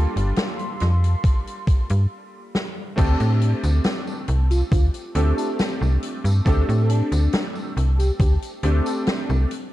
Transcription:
0.00 3.00 G3 medium
0.00 3.00 A#3 medium
0.00 2.97 D4 medium
0.00 3.00 F4 medium
0.00 2.94 G4 medium
0.00 2.99 A4 medium
0.00 2.94 F5 medium
0.00 2.94 C6 medium
0.16 0.33 G1 medium
0.16 closed hi-hat medium
0.36 snare loud
0.36 closed hi-hat medium
0.59 closed hi-hat medium
0.80 1.15 F2 medium
0.80 snare soft
0.80 closed hi-hat medium
1.04 closed hi-hat medium
1.24 kick loud
1.24 closed hi-hat medium
1.47 closed hi-hat medium
1.67 kick loud
1.67 closed hi-hat medium
1.89 2.07 G2 medium
1.89 closed hi-hat medium
2.55 snare medium
2.96 3.16 D2 loud
2.96 5.09 A3 medium
2.96 5.10 C4 medium
2.96 5.10 D4 medium
2.96 5.10 G4 medium
2.96 5.11 A4 medium
2.96 kick loud
2.96 closed hi-hat medium
2.96 crash loud
2.96 tambourine soft
3.20 3.54 A2 loud
3.20 closed hi-hat medium
3.20 tambourine soft
3.41 closed hi-hat medium
3.63 3.80 D2 medium
3.63 closed hi-hat medium
3.63 tambourine medium
3.84 snare loud
3.84 closed hi-hat medium
3.84 tambourine soft
4.07 tambourine soft
4.28 4.63 C2 medium
4.28 closed hi-hat medium
4.50 4.64 F4 medium
4.50 closed hi-hat medium
4.50 tambourine medium
4.72 4.89 D2 medium
4.72 4.86 F4 medium
4.72 kick loud
4.72 closed hi-hat medium
4.72 tambourine soft
4.94 closed hi-hat medium
4.94 tambourine soft
5.15 5.33 D2 loud
5.15 5.51 A3 medium
5.15 5.51 C4 medium
5.15 5.52 D4 medium
5.15 5.52 G4 medium
5.15 5.52 A4 medium
5.15 closed hi-hat medium
5.38 closed hi-hat medium
5.38 tambourine medium
5.59 snare loud
5.59 closed hi-hat medium
5.59 tambourine soft
5.81 5.98 C2 loud
5.81 tambourine soft
6.03 closed hi-hat medium
6.24 6.41 G2 medium
6.24 closed hi-hat medium
6.24 tambourine medium
6.45 6.64 D2 loud
6.45 8.58 A3 medium
6.45 8.58 C4 medium
6.45 8.59 D4 medium
6.45 8.59 G4 medium
6.45 8.59 A4 medium
6.45 kick loud
6.45 closed hi-hat medium
6.45 tambourine soft
6.69 7.02 A2 loud
6.69 closed hi-hat medium
6.69 tambourine soft
6.89 7.42 D4 loud
6.89 closed hi-hat loud
7.12 7.28 D2 medium
7.12 closed hi-hat medium
7.12 tambourine medium
7.33 snare loud
7.33 closed hi-hat medium
7.33 tambourine soft
7.55 tambourine soft
7.77 8.11 C2 medium
7.77 closed hi-hat medium
7.98 8.12 G4 medium
7.98 closed hi-hat medium
7.98 tambourine medium
8.20 8.37 D2 medium
8.20 8.34 G4 medium
8.20 kick loud
8.20 closed hi-hat loud
8.20 tambourine soft
8.42 closed hi-hat medium
8.42 tambourine soft
8.63 8.81 D2 loud
8.63 9.00 A3 medium
8.63 9.00 C4 medium
8.63 9.00 D4 medium
8.63 9.00 G4 medium
8.63 9.00 A4 medium
8.63 closed hi-hat medium
8.86 closed hi-hat medium
8.86 tambourine medium
9.07 snare loud
9.07 closed hi-hat medium
9.07 tambourine soft
9.30 9.46 C2 loud
9.30 tambourine soft
9.51 closed hi-hat medium

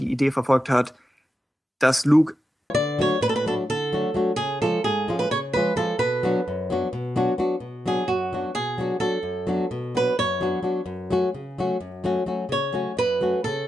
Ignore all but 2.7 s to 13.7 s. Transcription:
2.75 3.10 D3 medium
2.75 2.98 D5 loud
2.99 3.16 F#3 medium
2.99 3.16 A3 medium
2.99 3.16 D4 medium
2.99 3.17 F#4 medium
2.99 3.22 C#5 loud
3.21 3.57 A2 medium
3.21 3.29 B4 loud
3.29 3.35 A4 medium
3.36 3.47 B4 loud
3.46 3.63 F#3 medium
3.46 3.63 A3 medium
3.46 3.63 D4 medium
3.46 3.64 F#4 medium
3.46 3.53 A4 medium
3.70 4.04 D3 medium
3.70 4.36 A4 loud
3.93 4.09 F#3 medium
3.93 4.09 A3 medium
3.93 4.09 D4 medium
3.93 4.10 F#4 medium
4.14 4.31 F#3 medium
4.14 4.31 A3 medium
4.14 4.31 D4 medium
4.14 4.32 F#4 medium
4.36 4.73 C#3 medium
4.36 4.61 G#4 loud
4.62 4.78 F3 medium
4.62 4.78 G#3 medium
4.62 4.78 C#4 medium
4.62 4.79 F4 loud
4.62 4.84 A4 medium
4.84 5.20 G#2 medium
4.84 5.19 G#4 medium
5.08 5.25 F3 medium
5.08 5.25 G#3 medium
5.08 5.25 C#4 medium
5.08 5.26 F4 medium
5.19 5.31 B4 medium
5.31 5.66 C#3 medium
5.31 5.38 C#5 medium
5.53 5.71 F3 medium
5.53 5.71 G#3 medium
5.53 5.71 C#4 medium
5.53 5.72 F4 medium
5.53 5.76 B4 medium
5.76 5.92 F3 medium
5.76 5.93 G#3 medium
5.76 5.93 C#4 medium
5.76 5.94 F4 medium
5.76 5.99 A4 medium
5.99 6.34 B2 medium
5.99 7.13 B4 medium
6.23 6.40 F#3 medium
6.23 6.40 B3 medium
6.23 6.40 D4 medium
6.23 6.41 F#4 medium
6.48 6.82 F#2 medium
6.70 6.87 F#3 medium
6.70 6.87 B3 medium
6.70 6.87 D4 medium
6.70 6.88 F#4 medium
6.93 7.27 B2 medium
7.16 7.32 F#3 medium
7.16 7.33 B3 medium
7.16 7.33 D4 medium
7.16 7.33 F#4 medium
7.38 7.55 F#3 medium
7.38 7.55 B3 medium
7.38 7.55 D4 medium
7.38 7.55 F#4 medium
7.60 7.96 B2 medium
7.86 8.02 F#3 medium
7.86 8.03 B3 medium
7.86 8.03 D4 medium
7.86 8.03 F#4 medium
7.86 8.08 G#4 medium
8.08 8.44 F#2 medium
8.08 8.57 F#4 medium
8.33 8.49 F#3 medium
8.33 8.50 B3 soft
8.33 8.50 D4 soft
8.33 8.50 F#4 medium
8.55 8.90 B2 medium
8.55 9.00 G#4 medium
8.78 8.95 F#3 medium
8.78 8.96 B3 medium
8.78 8.96 D4 medium
8.78 8.96 F#4 medium
9.00 9.17 F#3 medium
9.00 9.17 B3 soft
9.00 9.18 D4 medium
9.00 9.18 F#4 soft
9.00 9.96 A4 medium
9.23 9.59 F#2 medium
9.47 9.64 F#3 medium
9.47 9.65 B3 medium
9.47 9.65 D4 medium
9.47 9.66 F#4 medium
9.71 10.07 B2 medium
9.95 10.12 F#3 medium
9.95 10.12 B3 medium
9.95 10.13 D4 medium
9.95 10.13 F#4 medium
9.95 10.18 B4 medium
10.19 10.54 F#2 medium
10.19 10.83 C#5 loud
10.41 10.58 F#3 medium
10.41 10.58 B3 medium
10.41 10.59 D4 medium
10.41 10.59 F#4 medium
10.63 10.80 F#3 medium
10.63 10.80 B3 soft
10.63 10.81 D4 soft
10.63 10.81 F#4 medium
10.86 11.22 F#2 medium
11.10 11.28 F#3 medium
11.10 11.29 A3 medium
11.10 11.29 C#4 medium
11.10 11.29 F#4 loud
11.34 11.71 C#3 medium
11.58 11.76 F#3 medium
11.58 11.76 A3 medium
11.58 11.76 C#4 medium
11.58 11.77 F#4 medium
11.80 12.16 F#2 medium
12.04 12.21 F#3 medium
12.04 12.22 A3 medium
12.04 12.22 C#4 medium
12.04 12.22 F#4 medium
12.26 12.44 F#3 medium
12.26 12.44 A3 medium
12.26 12.45 C#4 medium
12.26 12.45 F#4 medium
12.49 12.86 C#3 medium
12.49 12.98 C#5 medium
12.73 12.91 F#3 medium
12.73 12.91 A3 medium
12.73 12.92 C#4 medium
12.73 12.92 F#4 medium
12.97 13.34 F#2 medium
12.97 13.44 B4 loud
13.21 13.39 F#3 medium
13.21 13.39 A3 medium
13.21 13.40 C#4 medium
13.21 13.40 F#4 medium
13.44 13.68 C#3 medium
13.44 13.68 A4 medium

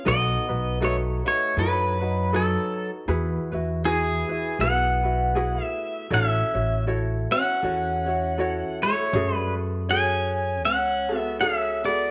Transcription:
0.05 0.34 B1 loud
0.05 0.78 B3 medium
0.05 0.49 D#4 medium
0.05 0.48 F#4 medium
0.05 0.48 A4 medium
0.05 0.47 B4 medium
0.05 0.79 D#5 medium
0.48 1.20 B1 medium
0.48 0.80 D#4 soft
0.48 0.81 F#4 soft
0.48 0.80 B4 medium
0.80 0.94 A3 medium
0.80 1.25 D#4 medium
0.80 1.25 F#4 medium
0.80 1.25 A4 medium
0.80 1.24 B4 medium
0.80 0.96 C#5 medium
1.25 1.55 A3 medium
1.25 1.57 D#4 soft
1.25 1.58 F#4 soft
1.25 1.57 B4 soft
1.25 1.59 C#5 medium
1.57 2.55 F#2 medium
1.57 2.29 F#3 medium
1.57 2.01 D#4 medium
1.57 2.00 F#4 medium
1.57 2.00 A4 medium
1.57 2.35 B4 medium
1.57 1.99 B4 medium
2.00 2.32 D#4 soft
2.00 2.32 F#4 soft
2.00 2.32 B4 soft
2.33 2.89 F#3 medium
2.33 3.08 D#4 medium
2.33 3.08 F#4 medium
2.33 3.08 A4 medium
2.33 2.90 A4 medium
2.33 3.07 B4 medium
3.08 3.37 E2 medium
3.08 3.52 E4 medium
3.08 3.52 F#4 medium
3.08 3.51 G#4 medium
3.08 3.50 B4 loud
3.52 4.22 E2 medium
3.52 3.84 E4 medium
3.52 3.84 F#4 medium
3.52 3.84 B4 medium
3.85 4.56 E3 medium
3.85 4.28 E4 medium
3.85 4.28 F#4 medium
3.85 4.28 G#4 medium
3.85 4.63 G#4 medium
3.85 4.27 B4 medium
4.29 4.60 E4 soft
4.29 4.60 F#4 soft
4.29 4.59 B4 medium
4.59 5.58 B1 medium
4.59 5.58 B3 medium
4.59 5.04 E4 medium
4.59 5.03 F#4 medium
4.59 5.03 G#4 medium
4.59 5.02 B4 medium
4.59 5.65 F#5 medium
5.03 5.35 E4 soft
5.03 5.35 F#4 soft
5.03 5.35 B4 soft
5.35 6.10 E4 medium
5.35 6.11 F#4 medium
5.35 6.11 G#4 medium
5.35 6.10 B4 medium
5.58 6.07 A3 medium
5.65 6.14 E5 medium
6.10 6.39 A1 medium
6.10 6.84 C#4 medium
6.10 6.55 E4 medium
6.10 6.54 F#4 medium
6.10 6.54 A4 medium
6.10 6.53 C#5 medium
6.10 6.84 E5 medium
6.54 7.25 A1 medium
6.54 6.86 E4 soft
6.54 6.86 F#4 soft
6.54 6.86 C#5 soft
6.87 7.31 E4 medium
6.87 7.31 F#4 medium
6.87 7.31 A4 medium
6.87 7.30 C#5 medium
7.31 8.78 C#4 medium
7.31 7.62 E4 soft
7.31 7.62 F#4 soft
7.31 7.63 C#5 medium
7.31 8.79 F#5 loud
7.62 8.61 E2 medium
7.62 8.06 E4 medium
7.62 8.06 F#4 medium
7.62 8.06 A4 medium
7.62 8.05 C#5 medium
8.06 8.38 E4 soft
8.06 8.38 F#4 soft
8.06 8.38 C#5 medium
8.38 9.14 E4 medium
8.38 9.14 F#4 medium
8.38 9.15 A4 medium
8.38 9.13 C#5 medium
8.82 9.35 A3 medium
8.82 9.35 C#5 medium
9.13 10.65 F#2 loud
9.13 9.88 F#4 medium
9.13 9.89 G#4 medium
9.13 9.90 A4 medium
9.13 9.88 C#5 medium
9.35 9.54 G3 medium
9.35 9.54 B4 medium
9.89 10.61 C#4 medium
9.89 11.09 F#4 medium
9.89 11.09 G#4 medium
9.89 11.08 A4 medium
9.89 11.08 C#5 medium
9.89 10.62 G#5 loud
10.65 12.10 C#2 medium
10.65 11.18 C#4 medium
10.65 11.18 F#5 loud
11.09 11.40 F#4 soft
11.09 11.40 G#4 soft
11.09 11.41 A4 medium
11.18 11.37 B3 medium
11.18 11.37 E5 loud
11.40 11.81 C#4 medium
11.40 11.85 F#4 medium
11.40 11.85 G#4 medium
11.40 11.84 A4 medium
11.40 11.84 C#5 medium
11.40 11.58 F5 medium
11.58 11.86 E5 medium
11.84 12.10 B3 medium
11.84 12.10 F#4 soft
11.84 12.10 G#4 soft
11.84 12.10 A4 medium
11.84 12.10 D5 medium

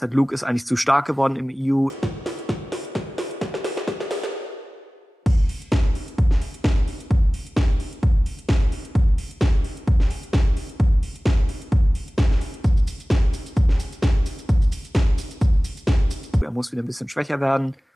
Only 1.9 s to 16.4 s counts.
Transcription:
1.92 closed hi-hat medium
2.03 kick loud
2.03 snare medium
2.03 closed hi-hat medium
2.26 snare medium
2.26 open hi-hat loud
2.39 closed hi-hat medium
2.49 kick loud
2.49 snare medium
2.49 closed hi-hat medium
2.72 snare medium
2.72 open hi-hat loud
2.85 closed hi-hat medium
2.95 kick loud
2.95 snare medium
2.95 closed hi-hat medium
3.18 snare medium
3.18 open hi-hat loud
3.31 closed hi-hat medium
3.41 kick loud
3.41 snare medium
3.41 closed hi-hat medium
3.54 snare medium
3.64 snare medium
3.64 open hi-hat loud
3.77 snare medium
3.77 closed hi-hat soft
3.87 kick loud
3.87 snare medium
3.87 closed hi-hat medium
4.00 snare medium
4.11 snare loud
4.11 open hi-hat medium
4.23 snare medium
4.23 closed hi-hat medium
5.26 kick loud
5.26 closed hi-hat medium
5.26 crash loud
5.49 open hi-hat loud
5.62 closed hi-hat medium
5.72 kick loud
5.72 snare loud
5.72 closed hi-hat medium
5.95 open hi-hat medium
6.08 closed hi-hat medium
6.18 kick loud
6.18 closed hi-hat medium
6.31 snare soft
6.41 open hi-hat loud
6.54 closed hi-hat medium
6.64 kick loud
6.64 snare loud
6.64 closed hi-hat medium
6.88 open hi-hat medium
7.00 closed hi-hat medium
7.11 kick loud
7.11 closed hi-hat medium
7.34 open hi-hat loud
7.47 closed hi-hat medium
7.56 kick loud
7.56 snare loud
7.56 closed hi-hat medium
7.80 open hi-hat loud
7.93 closed hi-hat medium
8.03 kick loud
8.03 closed hi-hat medium
8.26 open hi-hat loud
8.39 closed hi-hat medium
8.49 kick loud
8.49 snare loud
8.49 closed hi-hat medium
8.72 open hi-hat loud
8.85 closed hi-hat medium
8.95 kick loud
8.95 closed hi-hat medium
9.18 open hi-hat loud
9.31 closed hi-hat medium
9.41 kick loud
9.41 snare loud
9.41 closed hi-hat medium
9.64 open hi-hat loud
9.77 closed hi-hat medium
9.87 kick loud
9.87 closed hi-hat medium
10.00 snare soft
10.10 open hi-hat loud
10.23 closed hi-hat medium
10.33 kick loud
10.33 snare loud
10.33 closed hi-hat medium
10.57 open hi-hat loud
10.69 closed hi-hat medium
10.80 kick loud
10.80 closed hi-hat medium
11.03 open hi-hat loud
11.16 closed hi-hat medium
11.26 kick loud
11.26 snare loud
11.26 closed hi-hat soft
11.49 open hi-hat loud
11.62 closed hi-hat medium
11.72 kick loud
11.72 closed hi-hat medium
11.95 open hi-hat loud
12.08 closed hi-hat medium
12.18 kick loud
12.18 snare loud
12.18 closed hi-hat medium
12.31 snare soft
12.41 open hi-hat loud
12.54 closed hi-hat medium
12.64 kick loud
12.64 closed hi-hat medium
12.64 shaker soft
12.77 shaker soft
12.87 open hi-hat loud
12.87 shaker medium
13.00 closed hi-hat medium
13.00 shaker soft
13.10 kick loud
13.10 snare loud
13.10 closed hi-hat soft
13.10 shaker soft
13.34 open hi-hat medium
13.34 shaker medium
13.46 closed hi-hat medium
13.46 shaker soft
13.57 kick loud
13.57 closed hi-hat medium
13.57 shaker soft
13.69 snare soft
13.80 open hi-hat loud
13.80 shaker medium
13.92 closed hi-hat medium
13.92 shaker soft
14.02 kick loud
14.02 snare loud
14.02 closed hi-hat medium
14.02 shaker soft
14.26 open hi-hat loud
14.26 shaker medium
14.39 closed hi-hat medium
14.39 shaker soft
14.49 kick loud
14.49 closed hi-hat medium
14.49 shaker soft
14.62 shaker soft
14.72 open hi-hat loud
14.72 shaker medium
14.85 closed hi-hat medium
14.85 shaker soft
14.95 kick loud
14.95 snare loud
14.95 closed hi-hat medium
14.95 shaker soft
15.18 open hi-hat medium
15.18 shaker medium
15.31 closed hi-hat medium
15.31 shaker soft
15.41 kick loud
15.41 closed hi-hat medium
15.41 shaker soft
15.64 open hi-hat loud
15.64 shaker medium
15.77 closed hi-hat medium
15.77 shaker soft
15.87 kick loud
15.87 snare loud
15.87 closed hi-hat medium
15.87 shaker soft
16.11 open hi-hat medium
16.11 shaker medium
16.23 closed hi-hat medium
16.23 shaker soft
16.34 kick loud
16.34 closed hi-hat medium
16.34 shaker soft

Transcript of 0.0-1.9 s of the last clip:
hat, Luke ist eigentlich zu stark geworden im EU,